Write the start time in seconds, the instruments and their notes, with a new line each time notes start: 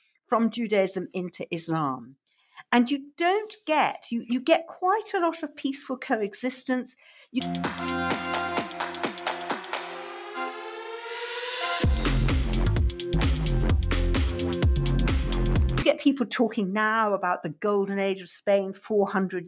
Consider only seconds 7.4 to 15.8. Already playing: analog synth pad F2 F3 C4, ambient pad F4 C5 F5, riser
7.42 open hi-hat
7.55 closed hi-hat
7.65 kick, clap, closed hi-hat
7.78 horn section C4 F4 F5, closed hi-hat
7.88 open hi-hat
8.11 kick, clap, closed hi-hat
8.25 closed hi-hat
8.35 clap, open hi-hat
8.48 horn section C4 F4 F5
8.58 kick, clap, closed hi-hat
8.71 closed hi-hat
8.81 clap, open hi-hat
8.94 closed hi-hat
9.04 kick, clap, closed hi-hat
9.18 closed hi-hat
9.28 clap, open hi-hat
9.41 closed hi-hat
9.51 kick, clap, closed hi-hat
9.64 closed hi-hat
9.74 clap, open hi-hat
10.34 horn section C4 F4 F5
10.90 reverse cymbal
11.60 horn section C4 F4 F5
11.83 wobble bass F1, analog synth pad C3 F3 C4, ambient pad F4, kick, closed hi-hat, crash, cabasa
11.97 closed hi-hat
12.06 snare, open hi-hat, cabasa
12.20 wobble bass F1, cabasa
12.29 kick, snare, closed hi-hat, cabasa
12.35 ambient pad C5
12.43 wobble bass F1, closed hi-hat, cabasa
12.53 open hi-hat, cabasa
12.66 fm bass G#1, closed hi-hat, cabasa
12.76 kick, closed hi-hat, cabasa
12.90 closed hi-hat
13.00 open hi-hat, cabasa
13.13 wobble bass G#1, closed hi-hat, cabasa
13.22 kick, snare, closed hi-hat, cabasa
13.36 closed hi-hat
13.46 wobble bass F1, open hi-hat, cabasa
13.60 wobble bass F1, cabasa
13.69 fm bass F1, kick, closed hi-hat, cabasa
13.83 closed hi-hat
13.92 snare, open hi-hat, cabasa
14.07 cabasa
14.15 wobble bass F2, kick, snare, closed hi-hat, cabasa
14.29 closed hi-hat, cabasa
14.39 open hi-hat, cabasa
14.53 open hi-hat, cabasa
14.62 kick, closed hi-hat, cabasa
14.76 wobble bass F#1, closed hi-hat, cabasa
14.86 open hi-hat, cabasa
14.99 closed hi-hat, cabasa
15.09 kick, snare, closed hi-hat, cabasa
15.22 wobble bass F1, closed hi-hat
15.32 open hi-hat, cabasa
15.46 wobble bass F1, closed hi-hat, cabasa
15.56 wobble bass F1, kick, closed hi-hat, cabasa
15.69 closed hi-hat
15.78 snare, open hi-hat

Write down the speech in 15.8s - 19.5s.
get people talking now about the golden age of Spain, 400